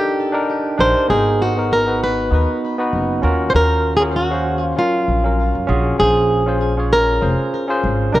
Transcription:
Already playing: tine electric piano D4 D#4 G4 A#4, nylon-string guitar G4
0.32 tine electric piano D4 D#4 G4 A#4
0.78 upright bass A#1, tine electric piano D4 D#4 G4 A#4, nylon-string guitar C5
1.08 upright bass G#1, tine electric piano B3 D#4 F#4 A#4, nylon-string guitar G#4
1.42 nylon-string guitar F#4
1.56 tine electric piano B3 D#4 F#4 A#4
1.73 nylon-string guitar A#4
1.86 tine electric piano B3 D#4 F#4 B4
2.04 nylon-string guitar B4
2.31 upright bass D#2, tine electric piano B3 D#4 F#4 B4
2.78 tine electric piano B3 D#4 F#4 B4
2.93 upright bass F#1
3.22 upright bass D#2, tine electric piano C#4 F4 F#4 A#4
3.50 tine electric piano C#4 F4, nylon-string guitar C5
3.54 upright bass D#2, tine electric piano F#4 A#4, nylon-string guitar A#4
3.97 tine electric piano C#4 F4, nylon-string guitar G#4
4.01 tine electric piano F#4 A#4
4.16 nylon-string guitar F#4
4.31 tine electric piano C#4 F#4 C5 F5
4.61 nylon-string guitar F4
4.77 tine electric piano F#3 C#4 F4 A#4, nylon-string guitar F4
5.08 upright bass A#1
5.24 tine electric piano F#3 C#4 F4 A#4
5.55 upright bass F#2
5.67 upright bass A#1, tine electric piano C#4 F4 F#4 G#4
5.98 upright bass A#1, tine electric piano C#4 F4 G#4 C5, nylon-string guitar G#4
6.46 tine electric piano C#4 F4 G#4 C5
6.77 tine electric piano C#4 F4 G#4 C#5
6.93 nylon-string guitar A#4
7.21 upright bass F1, tine electric piano C#4 F4 G#4 C5
7.68 tine electric piano C#4 F4 G#4 C5
7.84 upright bass G#1
8.12 upright bass C2, tine electric piano D4 D#4 G4 A#4, nylon-string guitar A#4

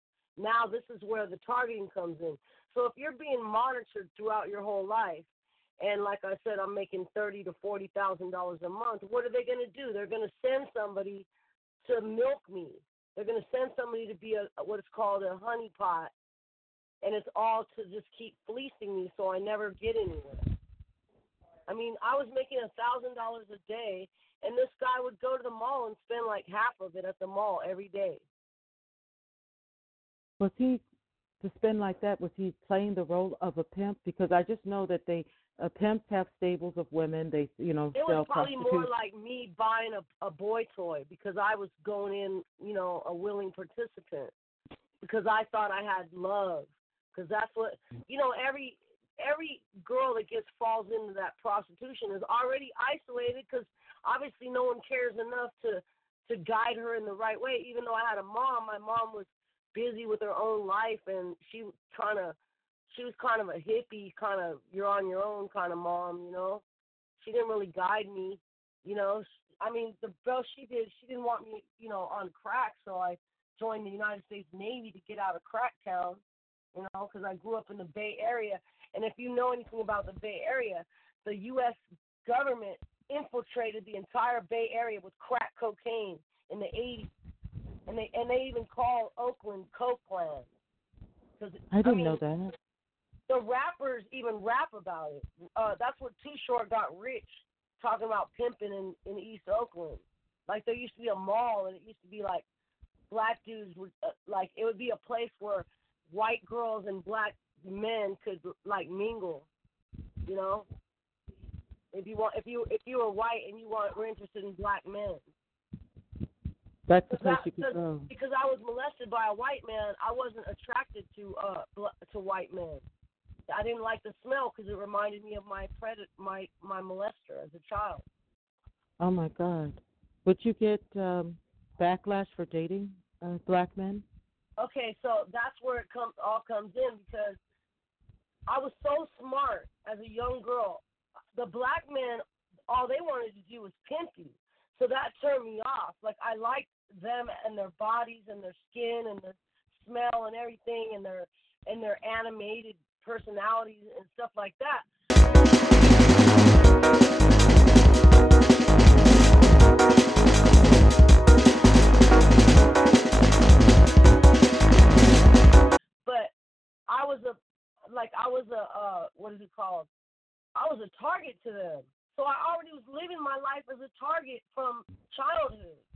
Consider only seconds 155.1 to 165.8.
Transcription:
155.16 detuned saw bass G#1, kick, closed hi-hat, noise sweep
155.35 tine electric piano C#4 D#4 F#4 B4, kick, closed hi-hat
155.44 snare
155.53 snare, closed hi-hat
155.62 snare
155.71 detuned saw bass G#1, ambient pad D#4 F#4 B4 C#5 D#5, snare, closed hi-hat
155.81 snare, closed hi-hat
155.90 snare, closed hi-hat
155.99 snare, closed hi-hat
156.09 detuned saw bass G#2, snare, closed hi-hat
156.18 snare, closed hi-hat
156.27 snare, closed hi-hat
156.37 snare, closed hi-hat
156.46 snare, closed hi-hat
156.55 detuned saw bass F#1, kick
156.64 detuned saw bass G#1, tine electric piano B3 D#4 F#4 A#4, kick, closed hi-hat
156.83 tine electric piano B3 D#4 F#4 A#4, closed hi-hat
156.93 snare
157.01 snare, closed hi-hat
157.11 snare
157.20 detuned saw bass G#1, ambient pad D#4 F#4 G#4 B4 D#5, closed hi-hat
157.30 snare
157.39 closed hi-hat
157.48 snare
157.57 kick, closed hi-hat
157.66 snare
157.76 snare, closed hi-hat
157.85 kick
157.94 snare, closed hi-hat
158.04 kick
158.12 detuned saw bass G#1, tine electric piano B3 D#4 F#4 A#4, kick, closed hi-hat
158.31 tine electric piano B3 D#4 F#4 A#4, kick, closed hi-hat
158.41 snare
158.50 snare, closed hi-hat
158.59 snare
158.68 detuned saw bass G#1, ambient pad D#4 F#4 G#4 B4 D#5, closed hi-hat
158.78 snare
158.87 kick, closed hi-hat
158.97 snare
159.05 detuned saw bass G#1, snare, closed hi-hat
159.10 snare, closed hi-hat
159.14 snare, closed hi-hat
159.19 snare, closed hi-hat
159.24 closed hi-hat
159.33 kick
159.42 snare, closed hi-hat
159.52 kick
159.60 detuned saw bass G#1, tine electric piano B3 D#4 F#4 A#4, kick, closed hi-hat
159.79 tine electric piano B3 D#4 F#4 A#4, closed hi-hat
159.89 snare
159.97 snare, closed hi-hat
160.07 snare
160.16 detuned saw bass G#1, ambient pad D#4 F#4 G#4 B4 D#5, closed hi-hat
160.26 snare
160.34 closed hi-hat
160.45 snare
160.53 kick, closed hi-hat
160.63 snare
160.72 snare, closed hi-hat
160.81 kick
160.90 snare, closed hi-hat
160.99 kick
161.09 detuned saw bass G#1, kick, closed hi-hat
161.27 tine electric piano B3 D#4 F#4 A#4, kick, closed hi-hat
161.37 snare
161.45 snare, closed hi-hat
161.55 snare
161.64 detuned saw bass G#1, ambient pad D#4 F#4 G#4 B4 D#5, snare, closed hi-hat
161.74 snare, closed hi-hat
161.82 closed hi-hat
161.93 snare
162.01 detuned saw bass G#1, snare, closed hi-hat
162.11 tine electric piano B3 D#4 F#4 A#4, snare
162.21 closed hi-hat
162.30 snare
162.38 snare, closed hi-hat
162.48 snare, closed hi-hat
162.56 detuned saw bass G#1, tine electric piano C#4 D#4 F#4 B4, kick, closed hi-hat
162.75 tine electric piano C#4 D#4 F#4 B4, closed hi-hat
162.85 snare
162.93 snare, closed hi-hat
163.05 snare
163.12 detuned saw bass G#1, ambient pad D#4 F#4 B4 C#5 D#5, closed hi-hat
163.22 snare
163.32 closed hi-hat
163.40 snare
163.49 kick, closed hi-hat
163.60 snare
163.68 snare, closed hi-hat
163.77 kick
163.87 snare, closed hi-hat
163.97 kick
164.04 detuned saw bass G#1, tine electric piano C#4 D#4 F#4 B4, kick, closed hi-hat
164.23 tine electric piano C#4 D#4 F#4 B4, kick, closed hi-hat
164.33 snare
164.42 snare, closed hi-hat
164.52 snare
164.60 detuned saw bass G#1, ambient pad D#4 F#4 B4 C#5 D#5, closed hi-hat
164.71 snare
164.78 kick, closed hi-hat
164.90 snare
164.96 detuned saw bass G#1, snare, closed hi-hat
165.02 snare, closed hi-hat
165.07 snare, closed hi-hat
165.12 snare, closed hi-hat
165.16 closed hi-hat
165.26 kick
165.34 snare, closed hi-hat
165.44 kick
165.53 detuned saw bass G#1, tine electric piano C#4 D#4 F#4 B4, kick, closed hi-hat
165.72 tine electric piano C#4 D#4 F#4 B4, closed hi-hat

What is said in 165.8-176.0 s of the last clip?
But I was a like I was a uh what is it called? I was a target to them. So I already was living my life as a target from childhood,